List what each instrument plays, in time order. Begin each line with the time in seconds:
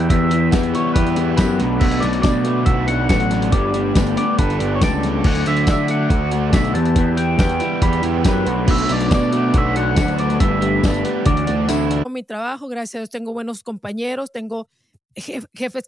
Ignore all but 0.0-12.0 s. Already playing: picked electric bass E2, clean electric guitar G4 B4, transistor combo organ B4 E5 G5 E6
0.09 overdriven electric guitar E2, clean electric guitar E3 B3 E4 G4 B4 E5, kick, closed hi-hat
0.30 overdriven electric guitar E3, clean electric guitar E4 G4 B4, closed hi-hat
0.52 picked electric bass E2, clean electric guitar B3 E4 G4 B4, kick, snare, closed hi-hat, tambourine
0.63 closed hi-hat
0.73 overdriven electric guitar G3, clean electric guitar E4 G4 B4 C#5, closed hi-hat
0.94 picked electric bass E2, overdriven electric guitar G4, clean electric guitar B4, kick, closed hi-hat
1.07 closed hi-hat
1.16 picked electric bass E2, overdriven electric guitar B3, clean electric guitar E4 G4 B4, closed hi-hat
1.37 picked electric bass F#2, clean electric guitar E3 B3 E4 G4 B4, kick, snare, closed hi-hat, tambourine
1.58 picked electric bass B1, clean electric guitar B2 F#3 A3 D4 F#4 B4, transistor combo organ F#5 A5 D6, snare, closed hi-hat
1.80 clean electric guitar B2 F#3 A3 D4 F#4 B4 E5, kick, crash
1.91 closed hi-hat
2.00 picked electric bass B1, overdriven electric guitar F#3, clean electric guitar D4 F#4 B4 D5, closed hi-hat
2.05 clean electric guitar A3
2.13 closed hi-hat
2.22 picked electric bass B2, clean electric guitar A3 D4 F#4 B4 D5, kick, snare, closed hi-hat, tambourine
2.44 clean electric guitar A3 D4 F#4 B4, closed hi-hat
2.66 picked electric bass B1, overdriven electric guitar F#4, clean electric guitar E5, kick, closed hi-hat
2.86 clean electric guitar A3 D4 F#4 B4 F#5, closed hi-hat
3.08 picked electric bass A1, clean electric guitar B2 F#3 A3 D4 F#4 B4 F#5, kick, snare, closed hi-hat, tambourine
3.20 closed hi-hat
3.31 overdriven electric guitar D4, snare, closed hi-hat
3.42 closed hi-hat
3.50 picked electric bass G1, clean electric guitar G3 A3 D4 G4 B4 D5, transistor combo organ G5 A5, kick, closed hi-hat
3.73 overdriven electric guitar G3, clean electric guitar D4 G4 B4, closed hi-hat
3.94 picked electric bass G1, clean electric guitar A3 D4 G4 B4, kick, snare, closed hi-hat, tambourine
4.07 closed hi-hat
4.15 overdriven electric guitar B3, clean electric guitar D4 G4 B4 D5, closed hi-hat
4.39 picked electric bass G1, overdriven electric guitar A4, clean electric guitar B4, kick, closed hi-hat
4.50 closed hi-hat
4.59 picked electric bass G1, clean electric guitar D4 G4 B4, closed hi-hat
4.75 clean electric guitar C#5
4.80 picked electric bass C#2, clean electric guitar G3 A3 D4 G4 B4 D5, overdriven electric guitar A4, kick, snare, closed hi-hat, tambourine
5.03 overdriven electric guitar D4, snare, closed hi-hat
5.23 picked electric bass D2, clean electric guitar D3 F#3 A3 D4 F#4 F#5, transistor combo organ A4 D5 F#5, kick, crash
5.35 closed hi-hat
5.45 picked electric bass D2, overdriven electric guitar D3, clean electric guitar A3 D4 F#4 E5, closed hi-hat
5.57 closed hi-hat
5.66 picked electric bass D3, clean electric guitar F#3 A3 D4 F#4, kick, snare, closed hi-hat, tambourine
5.71 clean electric guitar E5
5.88 clean electric guitar A3 D4 F#4 F#5, closed hi-hat
6.09 picked electric bass D2, overdriven electric guitar F#4, kick, closed hi-hat
6.31 clean electric guitar A3 D4 F#4, closed hi-hat
6.52 picked electric bass B1, clean electric guitar D3 F#3 A3 D4 F#4 E5, kick, snare, closed hi-hat, tambourine
6.64 closed hi-hat
6.73 overdriven electric guitar E2, picked electric bass E2, clean electric guitar E3 B3 E4 G4 B4 A5, transistor combo organ B4 E5 G5 E6, closed hi-hat
6.85 closed hi-hat
6.95 overdriven electric guitar E2, clean electric guitar E3 B3 E4 G4 B4, kick, closed hi-hat
7.16 overdriven electric guitar E3, clean electric guitar E4 G4 B4 G5, closed hi-hat
7.37 picked electric bass E2, clean electric guitar B3 E4 G4 B4 G5, kick, snare, closed hi-hat, tambourine
7.49 closed hi-hat
7.59 overdriven electric guitar G3, clean electric guitar E4 G4 B4, closed hi-hat
7.82 picked electric bass E2, overdriven electric guitar G4, clean electric guitar B5, kick, closed hi-hat
7.93 closed hi-hat
8.02 picked electric bass E2, overdriven electric guitar B3, clean electric guitar E4 G4 B4, closed hi-hat
8.23 picked electric bass F#2, clean electric guitar E3 B3 E4 G4 B4, kick, snare, closed hi-hat, tambourine
8.28 clean electric guitar B4
8.44 picked electric bass B1, clean electric guitar B2 F#3 A3 D4 F#4 B4, transistor combo organ F#5 A5 D6, closed hi-hat
8.66 clean electric guitar B2 F#3 A3 D4 F#4 B4, kick, crash
8.71 clean electric guitar E5
8.78 closed hi-hat
8.88 picked electric bass B1, overdriven electric guitar F#3, clean electric guitar A3 D4 F#4 B4 D5, closed hi-hat
9.01 closed hi-hat
9.10 picked electric bass B2, clean electric guitar A3 D4 F#4 B4, kick, snare, closed hi-hat, tambourine
9.14 clean electric guitar D5
9.31 clean electric guitar A3 D4 F#4 B4, closed hi-hat
9.54 picked electric bass B1, overdriven electric guitar F#4, kick, closed hi-hat
9.58 clean electric guitar E5
9.75 clean electric guitar A3 D4 F#4 B4 F#5, closed hi-hat
9.96 picked electric bass D2, clean electric guitar B2 F#3 A3 D4 F#4 B4, kick, snare, closed hi-hat, tambourine
10.08 closed hi-hat
10.19 overdriven electric guitar D4, clean electric guitar D5, closed hi-hat
10.30 closed hi-hat
10.40 picked electric bass G1, clean electric guitar G3 A3 D4 G4 B4 E5, transistor combo organ B4 G5, kick, closed hi-hat
10.61 overdriven electric guitar G3, clean electric guitar D4 G4 B4, closed hi-hat
10.83 picked electric bass G1, clean electric guitar A3 D4 G4 B4, kick, snare, closed hi-hat, tambourine
10.94 closed hi-hat
11.04 overdriven electric guitar B3, clean electric guitar D4 G4 B4, closed hi-hat
11.25 picked electric bass D2, clean electric guitar D3 E3 A3 D4 F#4 D5, transistor combo organ D5 F#5 E6, kick, closed hi-hat
11.37 closed hi-hat
11.46 picked electric bass D2, clean electric guitar A3 D4 F#4, closed hi-hat
11.67 picked electric bass D2, clean electric guitar D3 E3 A3 D4 F#4, overdriven electric guitar E4, closed hi-hat, tambourine
11.91 overdriven electric guitar D4, closed hi-hat